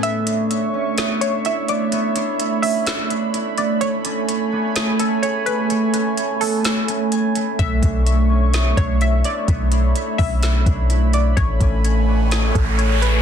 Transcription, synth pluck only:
X:1
M:4/4
L:1/8
Q:1/4=127
K:Bdor
V:1 name="Synth pluck"
e2 z3 c e d | z3 e z3 d | c2 z3 A c B | z3 A4- A |
e2 z3 c e d | z3 e z3 d | c2 z3 A c B |]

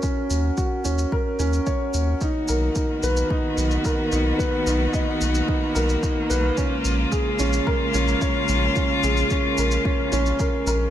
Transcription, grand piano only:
X:1
M:4/4
L:1/8
Q:1/4=110
K:Cblyd
V:1 name="Grand piano"
D z G D B D d z | ^D ^A D =B D z A D | =B ^D ^d z D ^A D B | D z A D B D d z |
D A D B D D B B |]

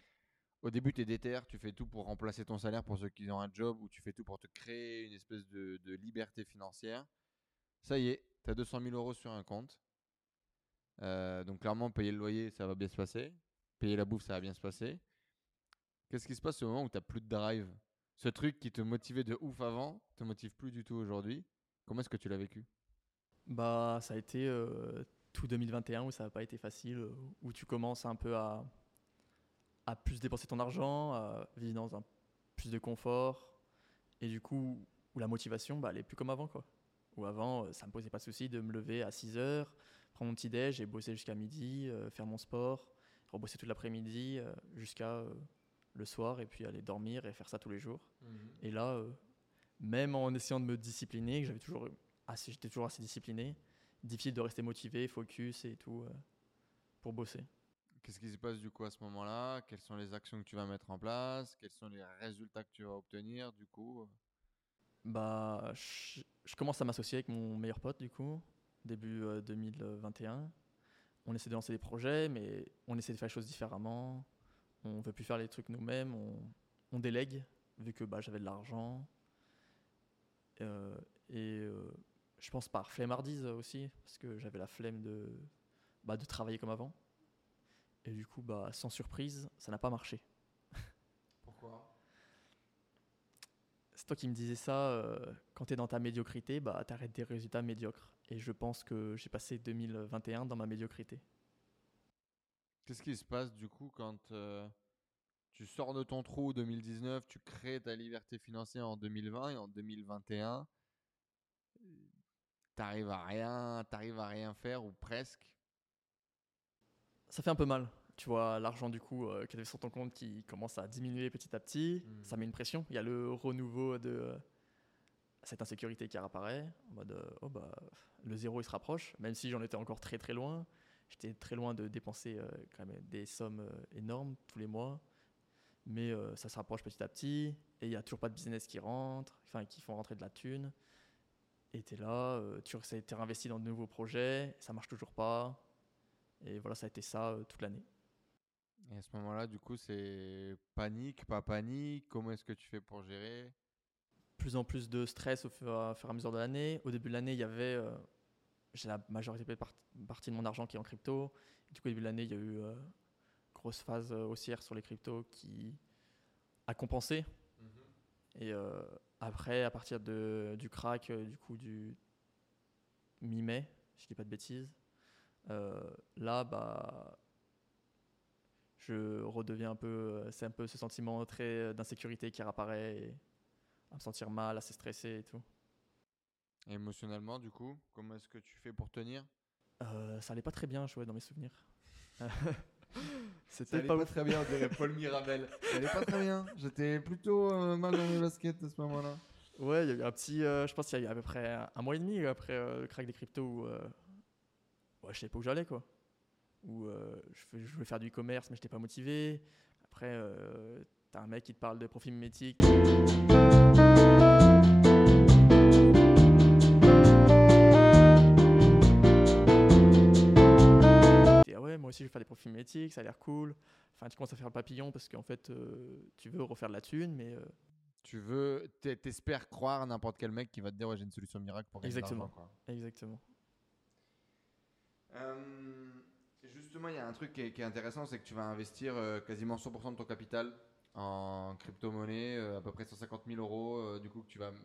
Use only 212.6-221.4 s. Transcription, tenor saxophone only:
X:1
M:4/4
L:1/8
Q:1/4=136
K:Flyd
V:1 name="Tenor saxophone"
z3 C2 _E2 =E- | E z6 z | z3 C2 D2 _E- | _E z6 z |
z3 C2 _E2 =E |]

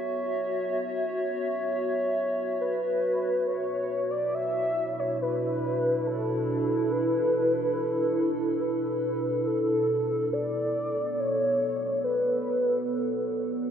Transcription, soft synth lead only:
X:1
M:4/4
L:1/16
Q:1/4=70
K:Bm
V:1 name="Soft synth lead"
z12 B4 | c3 d e3 c B4 A4 | B6 A2 B4 A4 | d4 c4 B6 z2 |]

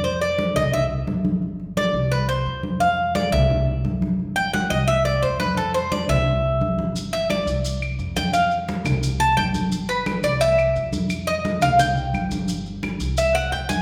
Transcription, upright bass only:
X:1
M:4/4
L:1/8
Q:1/4=174
K:Clyd
V:1 name="Upright bass" clef=bass
=F,,3 C,,3 G,,,2- | G,,,3 C,,3 =F,,2- | =F,,3 C,,3 G,,,2- | G,,,3 C,,3 =F,,2- |
=F,,3 C,,3 G,,,2- | G,,,3 C,,3 =F,,2- | =F,,3 C,,3 G,,,2- | G,,,3 C,,3 =F,,2- |
=F,,3 C,,3 G,,,2- | G,,,3 C,,3 =F,,2 |]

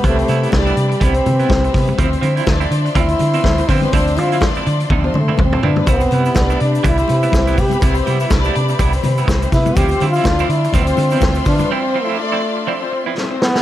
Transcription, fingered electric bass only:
X:1
M:4/4
L:1/8
Q:"Swing 16ths" 1/4=123
K:Ddor
V:1 name="Fingered electric bass" clef=bass
C,, C, C,, C, C,, C, C,, C, | D,, D, D,, D, D,, D, D,, D, | D,, D, D,, D, D,, D, D,, D, | C,, C, C,, C, C,, C, C,, C, |
C,, C, C,, C, C,, C, C,, C, | D,, D, D,, D, D,, D, D,, D, | z8 |]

